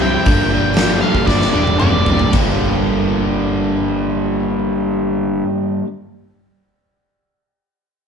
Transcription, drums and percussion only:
0.26 kick, open hi-hat
0.77 snare, open hi-hat
1.15 kick
1.27 kick, snare
1.41 snare
1.67 high tom
1.80 mid tom
2.06 floor tom
2.19 floor tom
2.33 kick, crash

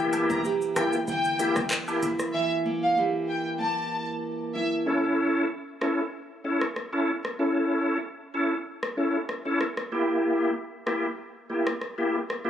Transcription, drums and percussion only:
0.13 closed hi-hat, cabasa, high woodblock, shaker
0.30 kick, shaker
0.45 shaker
0.61 shaker
0.76 cross-stick, closed hi-hat, cabasa, high woodblock, shaker
0.93 shaker
1.08 shaker
1.24 shaker
1.39 closed hi-hat, cabasa, shaker
1.56 kick, cross-stick, shaker
1.71 cross-stick, clap, shaker
1.88 high woodblock, shaker
2.03 closed hi-hat, cabasa, shaker
2.19 cross-stick, shaker
5.82 cross-stick
6.61 cross-stick
6.76 cross-stick
7.25 cross-stick
8.83 cross-stick
9.29 cross-stick
9.61 cross-stick
9.77 cross-stick
10.87 cross-stick
11.67 cross-stick
11.81 cross-stick
12.30 cross-stick

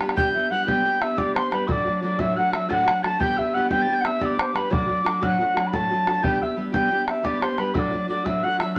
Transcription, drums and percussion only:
0.01 bodhran
0.09 bodhran
0.17 bodhran
0.68 bodhran
1.02 bodhran
1.18 bodhran
1.36 bodhran
1.52 bodhran
1.69 bodhran
1.86 bodhran
2.19 bodhran
2.53 bodhran
2.70 bodhran
2.88 bodhran
3.04 bodhran
3.20 bodhran
3.38 bodhran
3.71 bodhran
4.05 bodhran
4.21 bodhran
4.39 bodhran
4.56 bodhran
4.73 bodhran
4.90 bodhran
5.06 bodhran
5.23 bodhran
5.57 bodhran
5.73 bodhran
6.07 bodhran
6.24 bodhran
6.42 bodhran
6.74 bodhran
7.08 bodhran
7.25 bodhran
7.42 bodhran
7.58 bodhran
7.75 bodhran
7.93 bodhran
8.26 bodhran
8.60 bodhran

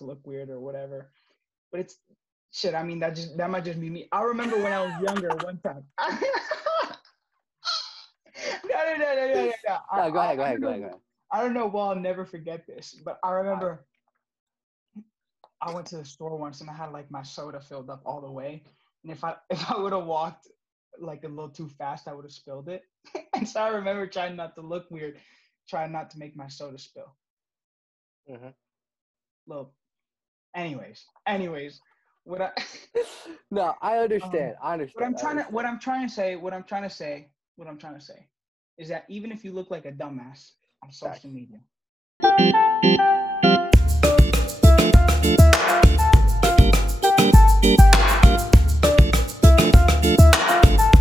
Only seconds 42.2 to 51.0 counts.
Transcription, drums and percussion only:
43.73 kick, shaker
43.88 shaker
44.03 cross-stick, closed hi-hat, shaker
44.19 kick, shaker
44.33 cross-stick, shaker
44.48 shaker
44.63 closed hi-hat, shaker
44.78 cross-stick, shaker
44.93 kick, shaker
45.08 cross-stick, shaker
45.23 closed hi-hat, shaker
45.39 shaker
45.54 clap, shaker
45.68 shaker
45.83 kick, cross-stick, closed hi-hat, shaker
45.98 shaker
46.13 kick, shaker
46.28 shaker
46.43 cross-stick, closed hi-hat, shaker
46.58 kick, shaker
46.73 cross-stick, shaker
46.88 shaker
47.03 closed hi-hat, shaker
47.18 cross-stick, shaker
47.33 shaker
47.48 shaker
47.63 closed hi-hat, shaker
47.79 shaker
47.93 cross-stick, clap, shaker
48.08 shaker
48.23 kick, cross-stick, closed hi-hat, shaker
48.38 shaker
48.53 kick, shaker
48.68 shaker
48.83 cross-stick, closed hi-hat, shaker
48.99 kick, shaker
49.13 cross-stick, shaker
49.28 shaker
49.43 closed hi-hat, shaker
49.58 cross-stick, shaker
49.73 kick, shaker
49.88 cross-stick, shaker
50.03 closed hi-hat, shaker
50.19 shaker
50.34 clap, shaker
50.49 shaker
50.63 kick, cross-stick, closed hi-hat, shaker
50.78 shaker
50.93 kick, shaker

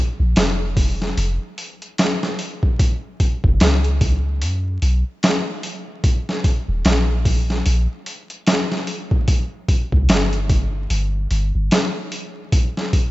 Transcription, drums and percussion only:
0.36 snare, open hi-hat
0.77 kick, open hi-hat
1.02 snare
1.18 open hi-hat
1.58 open hi-hat
1.82 closed hi-hat
1.98 snare, open hi-hat
2.23 snare
2.39 open hi-hat
2.63 kick
2.79 kick, open hi-hat
3.20 kick, open hi-hat
3.44 kick
3.60 snare, open hi-hat
3.84 closed hi-hat
4.01 kick, open hi-hat
4.42 open hi-hat
4.82 open hi-hat
5.23 snare, open hi-hat
5.63 open hi-hat
6.04 kick, open hi-hat
6.29 snare
6.44 kick, open hi-hat
6.85 snare, open hi-hat
7.25 kick, open hi-hat
7.50 snare
7.66 open hi-hat
8.06 open hi-hat
8.30 closed hi-hat
8.47 snare, open hi-hat
8.72 snare
8.87 open hi-hat
9.11 kick
9.28 kick, open hi-hat
9.68 kick, open hi-hat
9.92 kick
10.09 snare, open hi-hat
10.33 closed hi-hat
10.50 kick, open hi-hat
10.90 open hi-hat
11.31 open hi-hat
11.71 snare, open hi-hat
12.12 open hi-hat
12.52 kick, open hi-hat
12.77 snare
12.93 kick, open hi-hat

